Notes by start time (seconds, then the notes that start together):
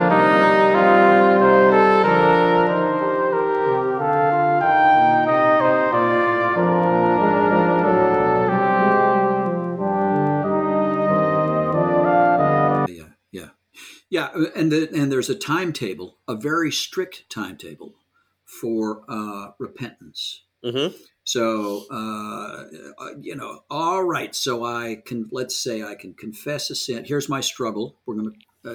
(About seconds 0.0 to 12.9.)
Already playing: A#3 D4
0.11 C3 G3 D#4
0.44 G3
0.74 F3 C4 F4
1.08 D#3
1.40 C3 D#4 C5
1.72 A4
2.04 D3 F3 D4 A#4
2.36 F3
2.68 D#3 D#4 C5
3.01 G4
3.33 D#3 A#4
3.66 C3
3.99 D3 A4 F5
4.31 F4
4.61 D#3 D#4 G5
4.95 A#2
5.27 C3 D#5
5.60 C3 C5
5.91 A#2 F4 D5
6.23 A2
6.56 F2 F3 D4 A#4
6.88 A#2
7.20 G#2 G#3
7.52 F3
7.84 A2 F#3 A4
8.16 B2
8.48 C3 G3 C4 G4
8.81 G#3
9.13 G3
9.45 F3
9.78 G2 G3 D4 G4
10.12 D3
10.44 G2 G3 D#4 D#5
11.08 G2 D#3 C4
11.41 D#2
11.73 F2 F3 D4 D5
12.05 F5
12.37 G2 D3 B3 D#5
12.70 D5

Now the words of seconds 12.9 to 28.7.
yeah, yeah, yeah. And the, and there's a timetable, a very strict timetable for uh, repentance. Mm-hmm. So uh, uh, you know, all right. So I can let's say I can confess a sin. Here's my struggle. We're gonna. Uh,